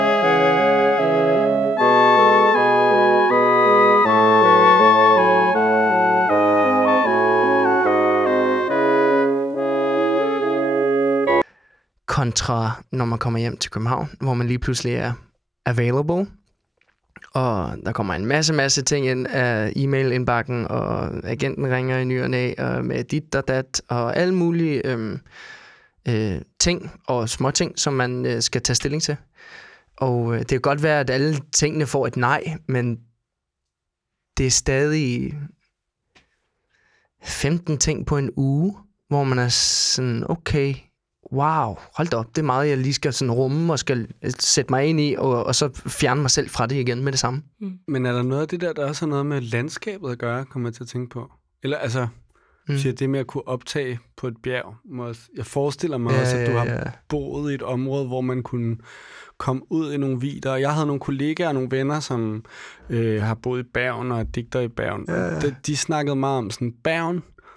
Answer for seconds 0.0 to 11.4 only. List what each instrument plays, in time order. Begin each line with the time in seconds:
Already playing: french horn G#3, oboe G#4, flute C#5, clarinet E5
0.23 bassoon C#3, french horn E3, clarinet F#5
0.60 french horn G#3
0.99 bassoon C#3, french horn E3, clarinet E5
1.37 french horn G#3
1.78 bassoon B2, french horn B3, clarinet G#4, oboe A5, flute C#6
2.18 french horn G#3, clarinet A4
2.54 bassoon B2, french horn B3, clarinet G#4, oboe G#5, flute B5
2.91 french horn G#3, clarinet F#4
3.29 bassoon B2, french horn B3, clarinet G#4, oboe B5, flute D#6
3.66 french horn G#3
4.04 bassoon A2, french horn A3, clarinet A4, oboe A5
4.08 flute C#6
4.43 french horn F#3, clarinet B4
4.80 bassoon A2, french horn A3, clarinet C#5
5.16 french horn F#3, oboe G#5, flute B5
5.54 bassoon A2, french horn A3, oboe F#5, flute A5
5.91 french horn F#3
6.28 bassoon G#2, french horn D#4, clarinet D#5, oboe D#5, flute G#5
6.64 french horn C4
6.85 oboe A5, flute C#6
7.04 bassoon A2, french horn A3, clarinet F#4, oboe G#5, flute B5
7.44 french horn C#4
7.64 oboe F#5, flute A5
7.83 bassoon G#2, french horn D#4, oboe D#5, flute F#5
8.25 french horn C4, oboe C5, flute D#5
8.66 bassoon C#3, french horn E4, clarinet G#4, oboe B4, flute D#5
9.12 french horn C#4
9.54 bassoon C#3, clarinet E4, french horn E4, oboe G#4, flute C#5
9.98 french horn C#4
10.19 clarinet A4
10.40 bassoon C#3, french horn E4, clarinet G#4
10.84 french horn C#4
11.27 bassoon C#2, french horn F4, clarinet C#5, flute G#5, oboe B5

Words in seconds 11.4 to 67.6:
Kontra når man kommer hjem til København, hvor man lige pludselig er available, og der kommer en masse, masse ting ind af e-mail-indbakken, og agenten ringer i ny og næ, og med dit og dat, og alle mulige øhm, øh, ting og små ting, som man øh, skal tage stilling til. Og øh, det kan godt være, at alle tingene får et nej, men det er stadig 15 ting på en uge, hvor man er sådan, okay, wow, hold da op, det er meget, jeg lige skal sådan rumme og skal sætte mig ind i, og, og så fjerne mig selv fra det igen med det samme. Men er der noget af det der, der også har noget med landskabet at gøre, kommer jeg til at tænke på? Eller altså, mm. siger, det med at kunne optage på et bjerg. Jeg forestiller mig ja, også, at du har ja. boet i et område, hvor man kunne komme ud i nogle vider. Jeg havde nogle kollegaer og nogle venner, som øh, har boet i Bergen og er digter i Bergen. Ja. De, de snakkede meget om sådan, Bergen,